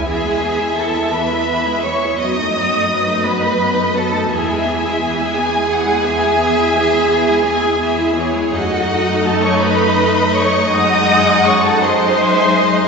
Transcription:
X:1
M:12/8
L:1/16
Q:3/8=56
K:E
V:1 name="Violin section"
g4 a2 b4 c'2 d'6 b4 a2 | g24 | f4 a c' b4 c'2 d'4 c' a ^b6 |]
V:2 name="Violin section"
e12 d2 c2 B2 d6 | e6 g2 f2 e8 g2 e2 c2 | d6 d6 f6 d2 e2 d2 |]
V:3 name="Cello section"
G4 A2 B4 c2 d6 B4 A2 | G24 | F4 A c B4 c2 d4 c A ^B6 |]
V:4 name="Viola section"
[E,B,] [G,E] [E,B,] [G,E] [E,B,] [G,E] [E,B,] [G,E] [E,B,] [G,E] [E,B,] [G,E] [F,B,] [A,D] [F,B,] [A,D] [F,B,] [A,D] [F,B,] [A,D] [F,B,] [A,D] [F,B,] [A,D] | [E,B,] [G,E] [E,B,] [G,E] [E,B,] [G,E] [E,B,] [G,E] [E,B,] [G,E] [E,B,] [G,E] [E,B,] [G,E] [E,B,] [G,E] [E,B,] [G,E] [E,B,] [G,E] [E,B,] [G,E] [E,B,] [G,E] | [A,D]12 [G,D]6 [G,D]6 |]
V:5 name="Double bass section" clef=bass
E,,12 F,,12 | E,,24 | F,,12 F,,12 |]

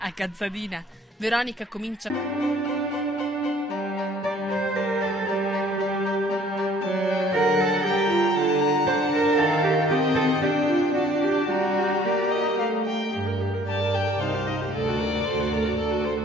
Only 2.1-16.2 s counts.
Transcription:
X:1
M:3/4
L:1/16
Q:1/4=115
K:Gm
V:1 name="Violin"
^f2 f2 f2 f2 f2 f2 | b2 b2 b2 b2 a2 a2 | b2 b2 b2 b2 b2 b2 | a2 g2 ^f4 b4 |
a2 b2 a4 g4 | g8 a4 | b8- b2 z2 | z4 a2 g2 f2 e2 |
d8- d2 z2 |]
V:2 name="Violin"
c2 c2 c2 c2 c2 c2 | d2 d2 d2 d2 d2 d2 | d2 d2 d2 d2 d2 d2 | d4 ^f4 g4 |
^f8 =f4 | e4 d4 d4 | d4 d2 e2 f2 g2 | z4 d4 c4 |
A2 B2 c2 B2 A2 c2 |]
V:3 name="Cello"
D8- D2 z2 | z4 d2 c2 B2 A2 | G8- G2 z2 | z4 B2 A2 G2 F2 |
z4 c2 B2 A2 G2 | G2 A2 G2 F2 ^F2 G2 | ^F4 G4 z4 | G,,4 G,,4 C,,4 |
D,,4 D,,4 D,,4 |]
V:4 name="Viola"
D4 D4 D4 | G,4 G,4 G,4 | G,4 G,4 G,4 | ^F,4 D,4 G,4 |
D,4 D4 E,4 | C4 D4 D4 | G,4 B,4 A,4 | G B G B G B G B E G E G |
A ^F A F A F A F A F A F |]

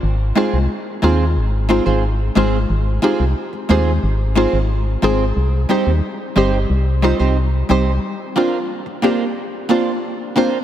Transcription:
X:1
M:4/4
L:1/16
Q:1/4=90
K:Ablyd
V:1 name="Nylon-string guitar"
z2 [CFAc] z3 [CFAc] z3 [CFAc] [CFAc] z2 [CFAc] z | z2 [CFAc] z3 [CFAc] z3 [CFAc] z3 [CFAc] z | z2 [CEGc] z3 [CEGc] z3 [CEGc] [CEGc] z2 [CEGc] z | z2 [B,DFc] z3 [B,DFc] z3 [B,DFc] z3 [B,DFc] z |]
V:2 name="Synth pluck"
z2 [A,CEF]2 z2 [A,CEF]2 z2 [A,CEF]2 z2 [A,CEF]2 | z2 [A,CEG]2 z2 [A,CEG]2 z2 [A,CEF]2 z2 [A,CEA]2 | z2 [G,CEG]2 z2 [G,CEG]2 z2 [G,CEF]2 z2 [G,CEG]2 | z2 [B,CDF]2 z2 [B,CDG]2 z2 [B,CDF]2 z2 [B,CDF]2 |]
V:3 name="FM bass" clef=bass
A,,,2 z C,, z2 E,,2 A,,,3 A,,,3 A,,,2 | A,,,2 z C,, z2 E,,2 A,,,3 A,,,3 A,,,2 | C,,2 z E,, z2 G,,,2 C,,3 C,,3 C,,2 | z16 |]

